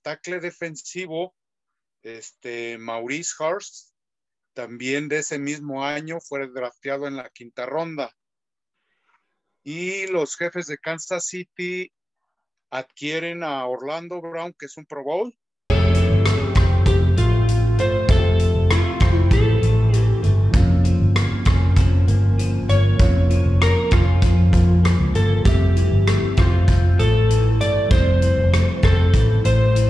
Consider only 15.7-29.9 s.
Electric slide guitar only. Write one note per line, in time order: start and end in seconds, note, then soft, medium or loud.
15.70 16.45 A4 loud
16.45 16.83 G4 loud
16.88 16.96 G4 medium
17.18 17.81 F4 medium
17.80 18.11 C5 medium
18.10 18.73 A4 medium
18.72 19.13 F4 medium
19.13 19.28 E4 medium
19.33 19.95 A4 medium
19.95 20.21 G4 medium
22.69 23.64 C#5 medium
23.62 23.90 A#4 medium
23.93 24.81 F4 medium
25.15 25.45 A4 medium
25.46 26.40 G4 medium
26.39 27.01 F4 medium
26.99 27.62 A4 medium
27.61 27.89 D5 medium
27.92 28.79 C5 loud
28.84 29.47 A4 medium
29.45 29.89 C5 medium